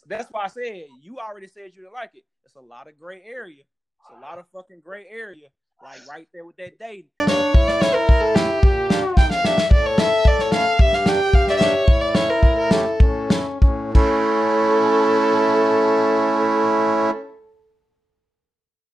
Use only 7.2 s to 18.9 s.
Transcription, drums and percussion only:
7.27 snare
7.54 kick
7.68 snare
7.82 snare
8.09 kick
8.36 snare
8.63 kick
8.90 snare
9.17 kick, snare
9.31 snare
9.45 snare
9.58 snare
9.71 kick
9.98 snare
10.25 kick
10.39 snare
10.52 snare
10.79 kick
10.93 snare
11.06 snare
11.33 kick
11.47 snare
11.61 snare
11.88 kick
12.15 snare
12.43 kick
12.71 snare
13.00 kick
13.30 snare
13.62 kick
13.95 kick, crash

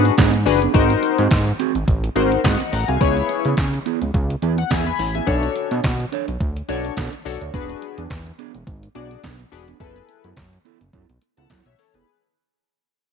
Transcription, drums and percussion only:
0.05 closed hi-hat
0.17 kick, snare, clap, closed hi-hat, tambourine
0.33 closed hi-hat
0.46 open hi-hat
0.62 closed hi-hat
0.74 kick, closed hi-hat
0.90 closed hi-hat
1.03 closed hi-hat
1.18 closed hi-hat
1.31 kick, snare, clap, closed hi-hat, tambourine
1.47 closed hi-hat
1.60 closed hi-hat
1.75 closed hi-hat
1.88 kick, closed hi-hat
2.04 closed hi-hat
2.16 closed hi-hat
2.32 closed hi-hat
2.44 kick, snare, clap, closed hi-hat, tambourine
2.60 closed hi-hat
2.73 open hi-hat
2.89 closed hi-hat
3.01 kick, closed hi-hat
3.17 closed hi-hat
3.29 closed hi-hat
3.45 closed hi-hat
3.57 kick, snare, clap, closed hi-hat, tambourine
3.74 closed hi-hat
3.86 closed hi-hat
4.02 closed hi-hat
4.14 kick, closed hi-hat
4.30 closed hi-hat
4.42 closed hi-hat
4.58 closed hi-hat
4.71 kick, snare, clap, closed hi-hat, tambourine
4.86 closed hi-hat
4.99 open hi-hat
5.15 closed hi-hat
5.27 kick, closed hi-hat
5.43 closed hi-hat
5.56 closed hi-hat
5.71 closed hi-hat
5.84 kick, snare, clap, closed hi-hat, tambourine
6.00 closed hi-hat
6.13 closed hi-hat
6.28 closed hi-hat
6.41 kick, closed hi-hat
6.57 closed hi-hat
6.69 closed hi-hat
6.85 closed hi-hat
6.97 kick, snare, clap, closed hi-hat, tambourine
7.13 closed hi-hat
7.26 open hi-hat
7.42 closed hi-hat
7.54 kick, closed hi-hat
7.70 closed hi-hat
7.82 closed hi-hat
7.98 closed hi-hat
8.10 kick, snare, clap, closed hi-hat, tambourine
8.27 closed hi-hat
8.39 closed hi-hat
8.55 closed hi-hat
8.67 kick, closed hi-hat
8.83 closed hi-hat
8.95 closed hi-hat
9.11 closed hi-hat
9.23 kick, snare, clap, closed hi-hat, tambourine
9.39 closed hi-hat
9.52 open hi-hat
9.68 closed hi-hat
9.80 kick, closed hi-hat
9.96 closed hi-hat
10.09 closed hi-hat
10.24 closed hi-hat
10.37 kick, snare, clap, closed hi-hat, tambourine
10.53 closed hi-hat
10.65 closed hi-hat
10.81 closed hi-hat
10.93 kick, closed hi-hat
11.09 closed hi-hat
11.22 closed hi-hat
11.37 closed hi-hat
11.50 kick, snare, clap, closed hi-hat, tambourine
11.66 closed hi-hat
11.79 open hi-hat
11.94 closed hi-hat

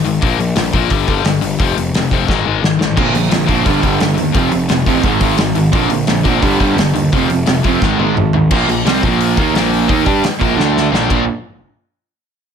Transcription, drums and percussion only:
0.05 open hi-hat
0.22 kick, open hi-hat
0.40 open hi-hat
0.56 snare, open hi-hat
0.73 kick, open hi-hat
0.90 kick, open hi-hat
1.08 kick, open hi-hat
1.25 snare, open hi-hat
1.42 open hi-hat
1.60 kick, open hi-hat
1.78 open hi-hat
1.94 snare, open hi-hat
2.11 kick, open hi-hat
2.28 kick, snare
2.64 snare
2.81 snare
2.97 kick, crash
3.15 open hi-hat
3.31 snare, open hi-hat
3.49 kick, open hi-hat
3.66 kick, open hi-hat
3.83 kick, open hi-hat
4.00 snare, open hi-hat
4.18 open hi-hat
4.35 kick, open hi-hat
4.52 open hi-hat
4.69 snare, open hi-hat
4.86 kick, open hi-hat
5.03 kick, open hi-hat
5.21 kick, open hi-hat
5.38 snare, open hi-hat
5.55 open hi-hat
5.73 kick, open hi-hat
5.90 open hi-hat
6.07 snare, open hi-hat
6.25 kick, open hi-hat
6.42 kick, open hi-hat
6.60 kick, open hi-hat
6.78 snare, open hi-hat
6.95 open hi-hat
7.13 kick, open hi-hat
7.30 open hi-hat
7.46 snare, open hi-hat
7.64 kick, open hi-hat
7.82 kick, snare
8.00 high tom
8.17 mid tom
8.33 floor tom
8.51 kick, crash
8.69 open hi-hat
8.87 snare, open hi-hat
9.03 kick, open hi-hat
9.21 open hi-hat
9.37 kick, open hi-hat
9.55 snare, open hi-hat
9.73 open hi-hat
9.89 kick, open hi-hat
10.06 kick, open hi-hat
10.24 snare, open hi-hat
10.41 kick, open hi-hat
10.60 snare
10.77 snare
10.94 snare
11.10 kick, crash

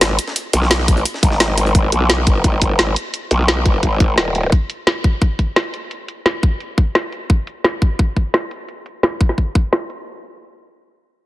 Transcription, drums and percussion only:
0.01 snare, closed hi-hat
0.19 closed hi-hat
0.28 snare
0.36 closed hi-hat
0.53 closed hi-hat
0.62 snare
0.71 snare, closed hi-hat
0.80 snare
0.88 kick, closed hi-hat
0.97 closed hi-hat
1.05 closed hi-hat
1.14 snare
1.23 kick, closed hi-hat
1.32 snare
1.40 snare, closed hi-hat
1.58 closed hi-hat
1.66 closed hi-hat
1.75 kick, closed hi-hat
1.92 closed hi-hat
2.10 snare, closed hi-hat
2.27 kick, closed hi-hat
2.44 kick, closed hi-hat
2.62 kick, closed hi-hat
2.79 snare, closed hi-hat
2.96 closed hi-hat
3.14 closed hi-hat
3.31 closed hi-hat
3.48 snare, closed hi-hat
3.66 kick, closed hi-hat
3.83 kick, closed hi-hat
4.00 kick, closed hi-hat
4.18 snare, closed hi-hat
4.35 closed hi-hat
4.52 kick, closed hi-hat
4.70 closed hi-hat
4.87 snare, closed hi-hat
5.04 kick, closed hi-hat
5.22 kick, closed hi-hat
5.39 kick, closed hi-hat
5.56 snare, closed hi-hat
5.74 closed hi-hat
5.91 closed hi-hat
6.08 closed hi-hat
6.26 snare, closed hi-hat
6.43 kick, closed hi-hat
6.60 closed hi-hat
6.78 kick, closed hi-hat
6.95 snare, closed hi-hat
7.12 closed hi-hat
7.30 kick, closed hi-hat
7.47 closed hi-hat
7.64 snare, closed hi-hat
7.82 kick, closed hi-hat
7.99 kick, closed hi-hat
8.16 kick, closed hi-hat
8.34 snare, closed hi-hat
8.51 closed hi-hat
8.69 closed hi-hat
8.86 closed hi-hat
9.03 snare, closed hi-hat
9.21 kick
9.29 snare
9.38 kick, closed hi-hat
9.55 kick
9.73 snare, closed hi-hat
9.90 closed hi-hat

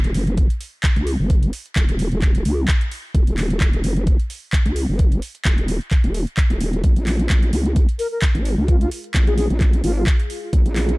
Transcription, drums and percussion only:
0.04 closed hi-hat
0.14 open hi-hat
0.27 closed hi-hat
0.37 kick, closed hi-hat
0.50 closed hi-hat
0.61 open hi-hat
0.83 kick, clap, closed hi-hat
0.96 closed hi-hat
1.07 open hi-hat
1.30 kick, closed hi-hat
1.43 closed hi-hat
1.53 open hi-hat
1.66 closed hi-hat
1.76 kick, clap, closed hi-hat
1.89 closed hi-hat
1.99 open hi-hat
2.12 closed hi-hat
2.22 kick, clap, closed hi-hat
2.35 closed hi-hat
2.45 open hi-hat
2.68 kick, clap, closed hi-hat
2.81 closed hi-hat
2.91 open hi-hat
3.15 kick, closed hi-hat
3.27 closed hi-hat
3.37 clap, open hi-hat
3.50 closed hi-hat
3.60 kick, clap, closed hi-hat
3.73 closed hi-hat
3.84 open hi-hat
3.96 closed hi-hat
4.07 kick, closed hi-hat
4.20 closed hi-hat
4.30 open hi-hat
4.53 kick, clap, closed hi-hat
4.66 closed hi-hat
4.76 open hi-hat
4.99 kick, closed hi-hat
5.12 closed hi-hat
5.22 open hi-hat
5.35 closed hi-hat
5.45 kick, clap, closed hi-hat
5.58 closed hi-hat
5.68 open hi-hat
5.81 closed hi-hat
5.91 kick, clap, closed hi-hat
6.04 closed hi-hat
6.14 open hi-hat
6.27 closed hi-hat
6.37 kick, clap, closed hi-hat
6.50 closed hi-hat
6.61 open hi-hat
6.73 closed hi-hat
6.84 kick, closed hi-hat
6.96 closed hi-hat
7.07 clap, open hi-hat
7.19 closed hi-hat
7.30 kick, clap, closed hi-hat
7.42 closed hi-hat
7.53 open hi-hat
7.66 closed hi-hat
7.76 kick, closed hi-hat
7.89 closed hi-hat
7.99 open hi-hat
8.22 kick, clap, closed hi-hat
8.35 closed hi-hat
8.45 open hi-hat
8.68 kick, closed hi-hat
8.81 closed hi-hat
8.91 open hi-hat
9.04 closed hi-hat
9.14 kick, clap, closed hi-hat
9.27 closed hi-hat
9.38 open hi-hat
9.50 closed hi-hat
9.60 kick, clap, closed hi-hat
9.73 closed hi-hat
9.84 open hi-hat
10.07 kick, clap, closed hi-hat
10.19 closed hi-hat
10.30 open hi-hat
10.53 kick, closed hi-hat
10.66 closed hi-hat
10.76 clap, open hi-hat
10.89 closed hi-hat

